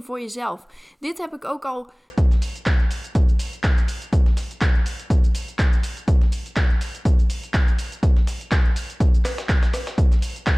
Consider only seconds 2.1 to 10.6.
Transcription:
2.18 kick, closed hi-hat, shaker
2.31 snare, closed hi-hat, shaker
2.42 closed hi-hat, open hi-hat, shaker
2.56 closed hi-hat, shaker
2.66 kick, snare, clap, closed hi-hat, shaker
2.80 closed hi-hat
2.91 closed hi-hat, open hi-hat, shaker
3.04 closed hi-hat, shaker
3.15 kick, closed hi-hat, shaker
3.29 closed hi-hat, shaker
3.39 closed hi-hat, open hi-hat, shaker
3.53 closed hi-hat, shaker
3.64 kick, snare, clap, closed hi-hat, shaker
3.77 clap, closed hi-hat, shaker
3.88 closed hi-hat, open hi-hat, shaker
4.02 closed hi-hat, shaker
4.13 kick, closed hi-hat, shaker
4.26 snare, closed hi-hat
4.37 snare, closed hi-hat, open hi-hat, shaker
4.51 closed hi-hat, shaker
4.61 kick, snare, clap, closed hi-hat, shaker
4.75 closed hi-hat
4.86 closed hi-hat, open hi-hat, shaker
5.00 closed hi-hat, shaker
5.10 kick, closed hi-hat, shaker
5.24 closed hi-hat, shaker
5.35 closed hi-hat, open hi-hat, shaker
5.48 closed hi-hat, shaker
5.59 kick, snare, clap, closed hi-hat, shaker
5.73 closed hi-hat, shaker
5.83 closed hi-hat, open hi-hat, shaker
5.97 closed hi-hat, shaker
6.08 kick, closed hi-hat, shaker
6.21 snare, closed hi-hat
6.32 closed hi-hat, open hi-hat, shaker
6.46 closed hi-hat, shaker
6.56 kick, snare, clap, closed hi-hat, shaker
6.70 closed hi-hat
6.81 closed hi-hat, open hi-hat, shaker
6.95 closed hi-hat, shaker
7.05 kick, closed hi-hat, shaker
7.19 closed hi-hat, shaker
7.30 closed hi-hat, open hi-hat, shaker
7.44 closed hi-hat, shaker
7.54 kick, snare, clap, closed hi-hat, shaker
7.68 clap, closed hi-hat, shaker
7.78 closed hi-hat, open hi-hat, shaker
7.92 closed hi-hat, shaker
8.03 kick, closed hi-hat, shaker
8.17 snare, closed hi-hat
8.27 snare, closed hi-hat, open hi-hat, shaker
8.41 closed hi-hat, shaker
8.51 kick, snare, clap, closed hi-hat, shaker
8.65 closed hi-hat
8.76 closed hi-hat, open hi-hat, shaker
8.90 closed hi-hat, shaker
9.00 kick, closed hi-hat, shaker
9.14 closed hi-hat, shaker
9.25 cross-stick, snare, clap, closed hi-hat, open hi-hat, shaker
9.38 snare, closed hi-hat, shaker
9.49 kick, snare, clap, closed hi-hat, shaker
9.63 snare, closed hi-hat, shaker
9.73 cross-stick, snare, closed hi-hat, open hi-hat, shaker
9.87 snare, closed hi-hat, shaker
9.98 kick, closed hi-hat, shaker
10.12 snare, closed hi-hat, shaker
10.22 closed hi-hat, open hi-hat, shaker
10.36 closed hi-hat, shaker
10.47 kick, snare, clap, closed hi-hat, shaker

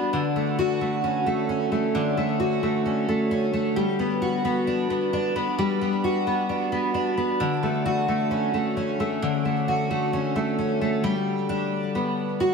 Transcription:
Already playing: G3 B3 D4 F#4
0.13 D3
0.36 A3
0.59 F#4
0.81 A3
1.04 C#4
1.26 A3
1.49 C#4
1.72 A3
1.95 D3
2.17 A3
2.40 F#4
2.63 A3
2.86 C#4
3.08 A3
3.31 C#4
3.53 A3
3.76 G3
3.99 B3
4.22 F#4
4.45 B3
4.67 D4
4.90 B3
5.13 D4
5.36 B3
5.58 G3
5.81 B3
6.04 F#4
6.27 B3
6.49 D4
6.72 B3
6.94 D4
7.17 B3
7.40 D3
7.63 A3
7.86 F#4
8.08 A3
8.31 C#4
8.54 A3
8.77 C#4
9.00 A3
9.22 D3
9.45 A3
9.68 F#4
9.91 A3
10.13 C#4
10.36 A3
10.59 C#4
10.81 A3
11.04 G3
11.49 D4
11.95 B3
12.40 F#4

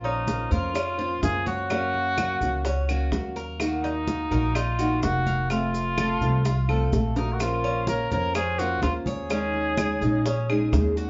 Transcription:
Already playing: A#1 F3 A#3 C#4 F4 C5
0.04 C#4 D#4, high conga
0.27 A#3 C#4 F4 C5, high bongo, high conga, maracas
0.51 F2 A#3 C#4 F4 A#4 C5, high conga, maracas
0.74 C#4, muted nylon-string guitar stroke, high bongo, high conga, claves, maracas
0.98 A#3 C#4 F4 C5, high conga
1.22 F#2 A#3 C#4 F4 G#4 C5, high bongo, low bongo, high conga, maracas
1.46 F#4 C#5, high conga, maracas
1.70 C#3 F#3 A#3 C#4 F#4, high bongo, high conga, claves, maracas
1.94 high bongo, high conga
2.18 F#3 A#3 C#4 F#4, high bongo, high conga, claves, maracas
2.41 C#2 F#3 A#3 C#4 F#4, high bongo, high conga, maracas
2.65 C#4, muted nylon-string guitar stroke, high bongo, high conga, maracas
2.89 F#3 A#3 C#4 F#4, high conga, claves, maracas
3.12 D#2 F#3 A#3 C#4 F#4, high bongo, low bongo, high conga, maracas
3.36 A#4, high bongo, high conga, maracas
3.60 D#3 A#3 D#4 F#4, high bongo, high conga, claves, maracas
3.84 D#4, high conga
4.07 D#3 A#3 D#4 F#4, high bongo, high conga, maracas
4.31 A#1 A#3 D#4 F#4 A#4, high conga, maracas
4.55 D#4 F4, muted nylon-string guitar stroke, high bongo, high conga, claves, maracas
4.79 A#3 D#4 F#4, high conga, maracas
5.02 F1 D#3 A#3 D#4 F#4, high bongo, low bongo, high conga, maracas
5.27 F5, high conga, maracas
5.50 C3 F3 A3 C4 F4, high bongo, high conga, claves, maracas
5.74 high bongo, high conga, maracas
5.98 F3 A3 C4 F4 A4, high bongo, high conga, claves, maracas
6.21 C2 F3 A3 C4 F4, high bongo, high conga, maracas
6.45 F4, muted nylon-string guitar stroke, high bongo, high conga, maracas
6.68 F3 A3 C4 F4 A4, high conga, claves
6.92 A#1 F3 A3 C4 F4, high bongo, high conga, maracas
7.16 D#4 F#4 A#4, low bongo, high conga, maracas
7.33 F#4 A#4
7.40 F3 A#3 C#4 F4 A#4 C5, high bongo, high conga, claves, maracas
7.64 C#4, high conga
7.87 A#3 C#4 F4 A#4 C5 C#5, high bongo, high conga, maracas
8.11 F2 A#3 C#4 F4 A#4 C5 C#5, high conga, maracas
8.35 C#4 G#4 C5, muted nylon-string guitar stroke, high bongo, high conga, claves, maracas
8.58 A#3 C#4 F4 F#4 A#4 C5, high conga, maracas
8.82 D#2 A#3 C#4 F4 A#4 C5, high bongo, low bongo, high conga, maracas
9.06 G#4 C#5, high conga, maracas
9.30 D#3 G#3 C#4 D#4 G#4, high bongo, high conga, claves, maracas
9.54 high bongo, high conga
9.77 G#3 C#4 D#4 G#4, high bongo, high conga, claves, maracas
10.01 A#1 G#3 C#4 D#4 G#4, high bongo, high conga, maracas
10.26 C#4, muted nylon-string guitar stroke, high bongo, high conga, maracas
10.49 G#3 C#4 D#4 G#4, high conga, claves
10.72 D#2 G#3 C#4 D#4 G#4, high bongo, low bongo, high conga, maracas
10.96 F#4, high bongo, high conga, maracas

